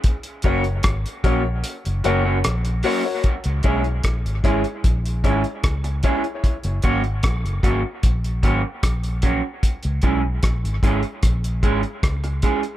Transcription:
<<
  \new Staff \with { instrumentName = "Upright piano" } { \time 4/4 \key cis \dorian \tempo 4 = 75 r8 <fis' ais' cis''>16 r8. <fis' ais' cis''>16 r8. <fis' ais' cis''>16 r8. <fis' ais' cis''>16 <fis' ais' cis''>16 | r8 <e' gis' cis''>16 r8. <e' gis' cis''>16 r8. <e' gis' cis''>16 r8. <e' gis' cis''>16 r16 | r1 | r1 | }
  \new Staff \with { instrumentName = "Clean electric guitar" } { \time 4/4 \key cis \dorian r8 <fis ais cis' fis'>16 r8. <fis ais cis' fis'>16 r8. <fis ais cis' fis'>16 <fis ais cis' fis'>16 r8 <fis ais cis' fis'>16 r16 | r8 <gis cis' e' gis'>16 r8. <gis cis' e' gis'>16 r8. <gis cis' e' gis'>16 r8. <gis cis' e' gis'>16 r16 | r8 <fis ais cis' fis'>16 r8. <fis ais cis' fis'>16 r8. <fis ais cis' fis'>16 r8. <fis ais cis' fis'>16 r16 | r8 <gis cis' e' gis'>16 r8. <gis cis' e' gis'>16 r8. <gis cis' e' gis'>16 r8. <gis cis' e' gis'>16 r16 | }
  \new Staff \with { instrumentName = "Fingered electric bass" } { \clef bass \time 4/4 \key cis \dorian r8 fis,,8 gis,,16 r16 ais,,8 r16 fis,,16 fis,,8 ais,,8 r8 | r16 cis,16 b,,8 ais,,16 gis,,16 gis,,16 r16 ais,,8 gis,,16 r16 cis,8 r8 | r16 fis,,16 gis,,8 ais,,16 fis,,16 gis,,16 r16 ais,,8 gis,,16 r16 ais,,8. r16 | r16 cis,16 b,,8 ais,,16 gis,,16 gis,,16 r16 ais,,8 gis,,16 r16 cis,8 r8 | }
  \new DrumStaff \with { instrumentName = "Drums" } \drummode { \time 4/4 <hh bd>16 hh16 <hh bd>16 hh16 <hh bd ss>16 hh16 <hh bd>8 hh16 hh16 hh8 <hh ss>16 hh16 hho8 | <hh bd>16 hh16 <hh bd>16 hh16 <hh bd ss>16 hh16 <hh bd>16 hh16 <hh bd>16 hh16 <hh bd>16 hh16 <hh bd ss>16 hh16 <hh bd>16 hh16 | <hh bd>16 hh16 <hh bd>16 hh16 <hh bd ss>16 hh16 <hh bd>8 <hh bd>16 hh16 <hh bd>8 <hh bd ss>16 hh16 <hh bd>8 | <hh bd>16 hh16 <hh bd>8 <hh bd ss>16 hh16 <hh bd>16 hh16 <hh bd ss>16 hh16 <hh bd>16 hh16 <hh bd ss>16 hh16 <hh bd>16 hh16 | }
>>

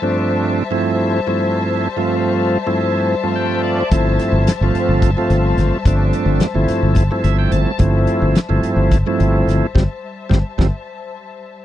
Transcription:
<<
  \new Staff \with { instrumentName = "String section" } { \time 7/8 \key c \dorian \tempo 4 = 108 <g c'' e'' a''>2.~ <g c'' e'' a''>8~ | <g c'' e'' a''>2.~ <g c'' e'' a''>8~ | <g c'' e'' a''>2.~ <g c'' e'' a''>8~ | <g c'' e'' a''>2.~ <g c'' e'' a''>8~ |
<g c'' e'' a''>2.~ <g c'' e'' a''>8~ | <g c'' e'' a''>2.~ <g c'' e'' a''>8 | }
  \new Staff \with { instrumentName = "Tonewheel organ" } { \time 7/8 \key c \dorian r2. r8 | r2 r8 g''8 d''8 | r2. r8 | r2 r8 e''16 g''16 a''8 |
r2. r8 | <f g c'>8 r8 <f g c'>8 <f g c'>8 r4. | }
  \new Staff \with { instrumentName = "Tonewheel organ" } { \time 7/8 \key c \dorian <g, f a c' d'>4 r16 <g, f a c' e'>8. r16 <g, f a c' e'>4 r16 | <g, f a c' f'>4 r16 <g, f a c' e'>8. r16 <g, f a c' f'>4 r16 | <g, f a c' e'>4 r16 <g, f a c' f'>8. r16 <g, f a c' f'>4 r16 | <g, f a c' d'>4 r16 <g, f a c' e'>8. r16 <g, f a c' e'>4 r16 |
<g, f a c' e'>4 r16 <g, f a c' e'>8. r16 <g, f a c' e'>4 r16 | r2. r8 | }
  \new Staff \with { instrumentName = "Fretless electric bass" } { \clef bass \time 7/8 \key c \dorian r2. r8 | r2. r8 | g,,8 r16 g,,16 r16 g,,16 r16 g,,8 r16 g,,8 g,,16 r16 | g,,8 r16 g,,16 r16 g,,16 r16 g,,8 r16 g,,8 g,,16 r16 |
g,,8 r16 g,,16 r16 g,,16 r16 g,,8 r16 g,,8 g,,16 r16 | g,,16 r8. g,,16 r16 g,,16 r4. r16 | }
  \new DrumStaff \with { instrumentName = "Drums" } \drummode { \time 7/8 r4 r4 r4. | r4 r4 r4. | <hh bd>8 <hh sn>8 <hh sn>8 hh8 <hh bd>8 <hh sn>8 <hh sn>8 | <hh bd>8 hh8 <hh sn>8 <hh sn>8 <hh bd>8 <hh sn>8 hh8 |
<hh bd>8 hh8 <hh sn>8 hh8 <hh bd sn>8 hh8 <hh sn>8 | <bd sn>4 <bd sn>8 <bd sn>8 r4. | }
>>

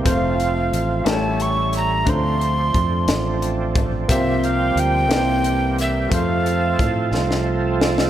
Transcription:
<<
  \new Staff \with { instrumentName = "Recorder" } { \time 6/8 \key f \major \tempo 4. = 59 f''4. a''8 cis'''8 bes''8 | c'''2 r4 | e''8 f''8 g''4. e''8 | f''2 r4 | }
  \new Staff \with { instrumentName = "Grand piano" } { \time 6/8 \key f \major <a c' f' c''>4. <a e' g' bes' cis''>4. | <a d' f' c''>2. | <bes f' g' c''>4. <bes e' g' b' c''>4. | <a c' f' c''>2. | }
  \new Staff \with { instrumentName = "Grand piano" } { \clef bass \time 6/8 \key f \major r4. a,4. | d4. r4. | c4. c4. | r2. | }
  \new Staff \with { instrumentName = "Tonewheel organ" } { \time 6/8 \key f \major <c' f'>4. <cis' e'>4. | <c' d'>2. | <bes g'>2. | <f' a'>2. | }
  \new Staff \with { instrumentName = "Tonewheel organ" } { \clef bass \time 6/8 \key f \major << { a4. a4.~ | a2. | g4. g4. | a2. | } \\ { f4. g4. | f2.~ | f4. e4. | f2. | } >> }
  \new Staff \with { instrumentName = "Fingered electric bass" } { \clef bass \time 6/8 \key f \major f,,4 a,,8 a,,4. | d,4 f,8 a,,4. | c,4 d,8 c,4. | f,4 a,8 c,4. | }
  \new DrumStaff \with { instrumentName = "Drums" } \drummode { \time 6/8 <hh bd>8 hh8 hh8 <hh sn>8 hh8 hh8 | <hh bd>8 hh8 <hh bd>8 <hh sn>8 hh8 <hh bd>8 | <hh bd>8 hh8 hh8 <hh sn>8 hh8 hh8 | <hh bd>8 hh8 <hh bd>8 sn16 sn8. sn16 sn16 | }
>>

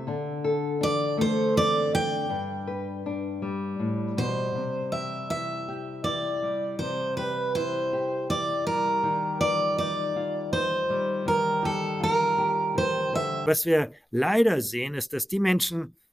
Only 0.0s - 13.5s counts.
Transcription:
<<
  \new Staff \with { instrumentName = "Steel-string acoustic guitar" } { \time 3/4 \key c \lydian \tempo 4 = 80 r4 d''8 c''8 d''8 g''8~ | g''2~ g''8 c''8~ | c''8 e''8 e''4 d''4 | c''8 b'8 c''4 d''8 bes'8~ |
bes'8 d''8 d''4 c''4 | bes'8 a'8 bes'4 c''8 e''8 | }
  \new Staff \with { instrumentName = "Nylon-string guitar" } { \time 3/4 \key c \lydian << { d'8 a'8 d'8 a'8 c'8 d'8 | d'8 b'8 d'2~ | d'8 g'8 e'8 g'8 e'4 | r8 g'8 e'8 g'8 e'4 |
r8 f'8 ees'8 f'8 ees'4 | r8 g'8 f'8 g'4. | } \\ { d4. a4. | g,4. g8 a,8 b,8 | c2~ c8 g8 | c2~ c8 g8 |
ees2~ ees8 g8 | ees2 ees8 d8 | } >> }
>>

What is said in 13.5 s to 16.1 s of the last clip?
was wir leider sehen, ist, dass die Menschen,